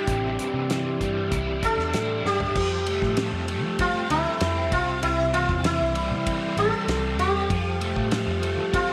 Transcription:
Already playing: overdriven electric guitar G3 D4 E4, sitar G4, tonewheel organ G4 D5 E5 C6
0.07 picked electric bass A1, overdriven electric guitar C3, kick, closed hi-hat
0.39 overdriven electric guitar E3, closed hi-hat
0.54 picked electric bass C3
0.70 overdriven electric guitar E3, snare, closed hi-hat
1.01 picked electric bass G2, overdriven electric guitar G3, kick, closed hi-hat
1.32 picked electric bass C2, overdriven electric guitar E4, kick, closed hi-hat
1.63 overdriven electric guitar D4, sitar A4, kick, closed hi-hat
1.78 picked electric bass E2, snare
1.93 picked electric bass A2, overdriven electric guitar E4, snare, closed hi-hat
2.24 picked electric bass G2, overdriven electric guitar D4, sitar G4, snare
2.40 floor tom
2.54 picked electric bass F2, overdriven electric guitar F3, tonewheel organ G3 C5 G5 A5, kick, crash
2.87 overdriven electric guitar A3, ride
3.02 picked electric bass A2, kick, snare
3.17 overdriven electric guitar F3, snare, ride
3.33 picked electric bass F2
3.47 overdriven electric guitar A3, ride
3.64 picked electric bass F3
3.79 overdriven electric guitar C4, sitar F4, kick, ride
4.10 picked electric bass D2, overdriven electric guitar A3, sitar E4, ride
4.40 picked electric bass F2, overdriven electric guitar C4, snare, ride
4.72 picked electric bass C2, overdriven electric guitar C3, sitar F4, tonewheel organ C5 E5 C6, kick, ride
5.03 picked electric bass C2, overdriven electric guitar C3, sitar E4, ride
5.33 overdriven electric guitar E3, sitar F4, ride
5.49 picked electric bass E2, kick
5.64 overdriven electric guitar E3, sitar E4, snare, ride
5.80 picked electric bass C2
5.94 overdriven electric guitar G3, ride
6.11 picked electric bass C3
6.26 overdriven electric guitar C4, kick, ride
6.57 picked electric bass A1, overdriven electric guitar G3, sitar A4, ride
6.88 picked electric bass C2, overdriven electric guitar C4, snare, ride
7.19 picked electric bass E2, overdriven electric guitar G4, sitar G4, ride
7.49 picked electric bass F2, overdriven electric guitar F3, tonewheel organ F5 A5, kick, ride
7.80 overdriven electric guitar A3, ride
7.96 picked electric bass A2, kick
8.11 overdriven electric guitar F3, snare, ride
8.27 picked electric bass F2
8.42 overdriven electric guitar A3, ride
8.57 picked electric bass F3
8.73 overdriven electric guitar C4, sitar F4, kick, ride

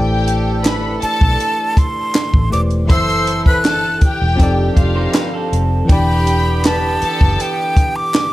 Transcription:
Already playing: fingered electric bass A1, horn section E3 D4 A4, tine electric piano A3 E4 G4 A4 C5 D5, string section G4 G5
0.28 closed hi-hat
0.64 string section B4 B5, snare, clap, closed hi-hat
1.01 string section A4 A5, flute A5, muted fingered electric bass stroke, closed hi-hat
1.21 fingered electric bass B1, kick
1.40 closed hi-hat
1.77 flute C6, kick, closed hi-hat
2.15 snare, clap, closed hi-hat
2.34 fingered electric bass A1, kick
2.50 fingered electric bass E1, tine electric piano A3 E4 G4 B4 C5 D5, flute D6, closed hi-hat
2.70 closed hi-hat
2.85 tine electric piano E3 E4 A4, string section C5 C6
2.89 fingered electric bass F#1, horn section E3 C4 A4, tine electric piano C5 E5, flute E6, kick, closed hi-hat
3.10 closed hi-hat
3.27 closed hi-hat
3.46 string section B4 B5, flute F#6, kick
3.65 string section A4 A5, snare, clap, closed hi-hat
4.01 string section G4 G5, muted fingered electric bass stroke, kick, closed hi-hat
4.22 fingered electric bass E1
4.36 horn section D#3 D4 G4, tine electric piano F3 C4 D#4, kick
4.40 fingered electric bass F1, tine electric piano G4 A4 D5, closed hi-hat
4.77 fingered electric bass F1, string section F4 F5, kick, closed hi-hat
4.96 clean electric guitar D#4 C5
5.14 clean electric guitar D#4 B4, snare, clap, closed hi-hat
5.34 clean electric guitar C4 A4
5.53 fingered electric bass F1, closed hi-hat
5.85 tine electric piano E3 E4
5.89 fingered electric bass E1, horn section D3 B3 G4, tine electric piano D4 G4 D5, string section G4 G5, flute B5, kick, closed hi-hat
6.27 closed hi-hat
6.64 string section B4 B5, flute A5, snare, clap, closed hi-hat
7.02 string section A4 A5, muted fingered electric bass stroke, closed hi-hat
7.21 fingered electric bass F#1, kick
7.40 flute G5, closed hi-hat
7.77 kick, closed hi-hat
7.96 flute D6
8.14 snare, clap, closed hi-hat

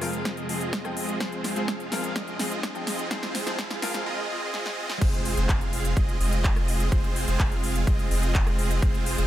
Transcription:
Already playing: analog synth pad F2 C3 G#3 F4, supersaw synth G#3 C4 F4 G#4 F5, riser
0.01 grand piano F3 G#3 C4 A#4, cross-stick, open hi-hat
0.13 closed hi-hat
0.25 supersaw synth G#3 C4 F4 G#4 D#5, kick, snare, closed hi-hat
0.37 closed hi-hat
0.48 grand piano F3 G#3 C4 G#4, supersaw synth G#3 C4 F4 G#4 D#5, open hi-hat
0.61 closed hi-hat
0.73 kick, snare, closed hi-hat
0.84 grand piano F3 G#3 C4 G5, cross-stick, closed hi-hat
0.97 open hi-hat
1.09 closed hi-hat
1.20 grand piano F3 G#3 C4 G#4, supersaw synth G#3 C4 F4 G#4 C5, kick, snare, closed hi-hat
1.32 closed hi-hat
1.44 snare, open hi-hat
1.56 grand piano F3 G#3 C4 G#4, supersaw synth G#3 C4 F4 G#4 C5, closed hi-hat
1.68 supersaw synth G#3 C4 G#4, kick, snare, closed hi-hat
1.80 closed hi-hat
1.91 grand piano F3 G#3 C4 A#4, snare, open hi-hat
2.04 closed hi-hat
2.16 supersaw synth G#3 C4 F4 G#4 D#5, kick, snare, closed hi-hat
2.28 closed hi-hat
2.39 grand piano F3 G#3 C4 G#4, supersaw synth G#3 C4 F4 G#4 D#5, snare, open hi-hat
2.51 closed hi-hat
2.63 kick, snare, closed hi-hat
2.75 grand piano F3 G#3 C4 G5, closed hi-hat
2.87 snare, open hi-hat
2.99 closed hi-hat
3.10 grand piano F3 G#3 C4 G#4, supersaw synth G#3 C4 F4 G#4 C5, kick, snare, closed hi-hat
3.23 snare, closed hi-hat
3.35 snare, open hi-hat
3.46 grand piano F3 G#3 C4 G#4, supersaw synth G#3 C4 F4 G#4 C5, snare, closed hi-hat
3.58 supersaw synth G#3 C4 F4 G#4 F5, kick, snare, closed hi-hat
3.71 snare, closed hi-hat
3.82 grand piano F3 G#3 C4 A#4, snare, open hi-hat
3.94 snare, closed hi-hat
4.06 supersaw synth G#3 C4 F4 G#4 D#5
4.30 supersaw synth G#3 C4 F4 G#4 D#5
4.54 snare
4.66 snare
4.90 snare
5.01 sub bass F1, supersaw synth G#3 C4 F4 G#4 C5, analog synth pad G#3 C4 F4, kick, closed hi-hat, crash, impact
5.13 closed hi-hat
5.25 open hi-hat
5.37 sub bass F1, supersaw synth G#3 C4 F4 G#4 C5, closed hi-hat
5.49 sub bass F1, supersaw synth G#3 G#4, kick, clap, closed hi-hat
5.61 closed hi-hat
5.73 open hi-hat
5.85 closed hi-hat
5.97 sub bass F1, supersaw synth G#3 C4 F4 G#4 D#5, kick, closed hi-hat
6.09 closed hi-hat
6.20 sub bass F1, supersaw synth G#3 C4 F4 G#4 D#5, open hi-hat
6.33 closed hi-hat
6.44 kick, clap, closed hi-hat
6.56 cross-stick, closed hi-hat
6.68 open hi-hat
6.80 closed hi-hat
6.92 sub bass F1, supersaw synth G#3 C4 F4 G#4 C5, kick, closed hi-hat
7.04 closed hi-hat
7.16 open hi-hat
7.28 sub bass F1, supersaw synth G#3 C4 F4 G#4 C5, closed hi-hat
7.39 sub bass F1, supersaw synth G#3 C4 F4 G#4 F5, kick, clap, closed hi-hat
7.52 closed hi-hat
7.64 open hi-hat
7.75 closed hi-hat
7.87 sub bass F1, supersaw synth G#3 C4 F4 G#4 D#5, kick, closed hi-hat
7.99 closed hi-hat
8.11 sub bass F1, supersaw synth G#3 C4 F4 G#4 D#5, open hi-hat
8.23 closed hi-hat
8.35 kick, clap, closed hi-hat
8.47 cross-stick, closed hi-hat
8.59 open hi-hat
8.71 closed hi-hat
8.82 sub bass F1, supersaw synth G#3 C4 F4 G#4 C5, kick, closed hi-hat
8.94 closed hi-hat
9.06 open hi-hat
9.18 sub bass F1, supersaw synth G#3 C4 F4 G#4 C5, closed hi-hat

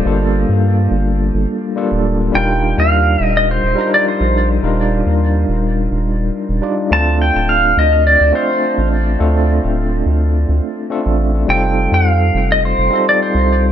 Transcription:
Already playing: tine electric piano G3 A#3 D4 F4 A4
0.05 analog synth bass G1, tine electric piano G3 A#3 D4 F4 A4
0.49 analog synth bass G2
0.91 analog synth bass G1
1.34 analog synth bass G1
1.76 tine electric piano G3 A#3 D4 F4 A4
1.92 analog synth bass D1
2.32 analog synth bass D#1, tine electric piano G3 D4 D#4 F4 A#4, pedal steel guitar G5
2.78 analog synth bass D#2, pedal steel guitar F5
3.20 analog synth bass D#1
3.25 pedal steel guitar D#5
3.37 pedal steel guitar D#5
3.51 pedal steel guitar C5
3.64 analog synth bass D#1
3.75 tine electric piano G3 D4 D#4 F4 A#4
3.94 pedal steel guitar D5
4.08 pedal steel guitar C5
4.21 analog synth bass A#1
4.62 analog synth bass D#1, tine electric piano G3 D4 D#4 F4 A#4
5.06 analog synth bass D#2
5.49 analog synth bass D#1
5.91 analog synth bass D#1
6.49 analog synth bass D#1
6.62 tine electric piano G3 D4 D#4 F4 D5
6.90 analog synth bass D2, tine electric piano A3 C4 D4 F4 A4, pedal steel guitar A5
7.22 pedal steel guitar G5
7.35 analog synth bass D1
7.49 pedal steel guitar F5
7.77 analog synth bass D2, pedal steel guitar D#5
8.07 pedal steel guitar D5
8.21 analog synth bass D2
8.32 tine electric piano A3 C4 D4 F4 A4, pedal steel guitar C5
8.78 analog synth bass A1
9.18 analog synth bass D2, tine electric piano A3 C4 D4 F4 A4
9.64 analog synth bass D1
10.06 analog synth bass D2
10.49 analog synth bass D2
10.90 tine electric piano A3 C4 D4 F4 A4
11.06 analog synth bass A1
11.47 analog synth bass F1, tine electric piano G3 C4 D#4 F4 A4, pedal steel guitar G5
11.92 analog synth bass F2, pedal steel guitar F5
12.34 analog synth bass F1
12.52 pedal steel guitar D#5
12.65 pedal steel guitar C5
12.78 analog synth bass F1
12.90 tine electric piano G3 C4 D#4 F4 A4
13.09 pedal steel guitar D5
13.23 pedal steel guitar C5
13.35 analog synth bass C2

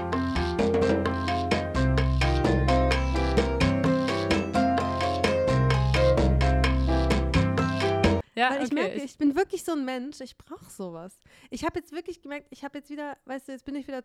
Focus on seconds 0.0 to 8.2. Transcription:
Already playing: upright bass F2, nylon-string guitar F3 G#3 C4 G4
0.11 grand piano C3 C4 C5, muted nylon-string guitar stroke, high bongo, high conga, long guiro
0.35 upright bass D#2, grand piano F3 F4 G4, high conga, high timbale
0.58 upright bass F2, nylon-string guitar F3 G#3 C4 G4, high bongo, low bongo, high conga, high timbale, short guiro, claves
0.74 high timbale
0.81 grand piano C3 C4 C5, nylon-string guitar F3 G#3 C4 G4, high bongo, high conga, short guiro
0.89 low timbale
1.04 nylon-string guitar C3 D#3 G#3 C4 F4, grand piano C3 C4 C5, high bongo, high conga, long guiro
1.27 nylon-string guitar D#3 G#3 C4 F4, high conga, high timbale
1.51 nylon-string guitar D#3 G#3 C4 F4, grand piano D#3 D#4 F4, high bongo, high conga, high timbale, low timbale, short guiro, claves
1.74 upright bass C2, grand piano C3 C4 C5, high bongo, high conga, short guiro
1.98 muted nylon-string guitar stroke, high bongo, high conga, high timbale, long guiro
2.21 grand piano D#3 D#4 F4, cuban tres G4, high bongo, high conga, high timbale, claves
2.44 upright bass C2, nylon-string guitar D#3 G#3 C4 F4, cuban tres F4, high bongo, low bongo, high conga, low timbale, short guiro
2.67 grand piano C3 C4 C5, nylon-string guitar D#3 G#3 C4 F4, cuban tres D#4, high bongo, high conga, high timbale, short guiro
2.90 nylon-string guitar C3 E3 A#3 C4 E4, cuban tres E4, high bongo, high conga, high timbale, long guiro, claves
3.14 grand piano E3 E4 G4, nylon-string guitar E3 A#3 C4 E4, cuban tres G4, high conga
3.37 nylon-string guitar E3 A#3 C4 E4, cuban tres A#4, high bongo, high conga, high timbale, low timbale, short guiro
3.60 upright bass G2, grand piano C3 C4 C5, cuban tres C#5, high bongo, high conga, low conga, high timbale, short guiro, claves
3.84 grand piano C3 C4 C5, cuban tres C5, high bongo, high conga, low conga, long guiro
4.07 grand piano E3 E4 G4, cuban tres C#5, high bongo, high conga, high timbale
4.30 upright bass F2, nylon-string guitar E3 A#3 C4 E4, cuban tres E5, high bongo, low bongo, high conga, high timbale, low timbale, short guiro, claves
4.54 grand piano C3 C4 C5, nylon-string guitar E3 A#3 C4 E4, cuban tres F5, high bongo, high conga, short guiro
4.77 nylon-string guitar C3 D#3 G#3 C4 F4, grand piano C3 C4 C5, cuban tres D#5, high bongo, high conga, long guiro
5.01 nylon-string guitar D#3 G#3 C4 F4, cuban tres C#5, high conga, high timbale
5.24 nylon-string guitar D#3 G#3 C4 F4, grand piano D#3 D#4 F4, cuban tres C5, high bongo, high conga, high timbale, low timbale, short guiro, claves
5.47 upright bass C2, grand piano C3 C4 C5, cuban tres A#4, high bongo, high conga, short guiro
5.70 cuban tres G#4, muted nylon-string guitar stroke, high bongo, high conga, high timbale, long guiro
5.94 grand piano D#3 D#4 F4, cuban tres C5, high bongo, high conga, high timbale, claves
6.17 upright bass C2, nylon-string guitar D#3 G#3 C4 F4, high bongo, low bongo, high conga, low timbale, short guiro
6.41 grand piano C3 C4 C5, nylon-string guitar D#3 G#3 C4 F4, high bongo, high conga, high timbale, short guiro
6.64 nylon-string guitar C3 E3 A#3 C4 E4, high bongo, high conga, high timbale, long guiro, claves
6.87 grand piano E3 E4 G4, nylon-string guitar E3 A#3 C4 E4, high conga
7.10 nylon-string guitar A#3 C4 E4, high bongo, high conga, high timbale, low timbale, short guiro
7.34 upright bass G2, grand piano C3 C4 C5, high bongo, high conga, low conga, high timbale, short guiro, claves
7.57 grand piano C3 C4 C5, cuban tres E5, muted nylon-string guitar stroke, high bongo, high conga, low conga, long guiro
7.80 grand piano E3 E4 G4, cuban tres G4, high bongo, high conga, high timbale
8.02 upright bass F2, nylon-string guitar E3 A#3 C4 E4, cuban tres A#4, high bongo, low bongo, high conga, high timbale, low timbale, short guiro, claves

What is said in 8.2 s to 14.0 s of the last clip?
Ja, Weil ich okay. merke, ich bin wirklich so ein Mensch, ich brauche sowas. Ich habe jetzt wirklich gemerkt, ich habe jetzt wieder, weißt du, jetzt bin ich wieder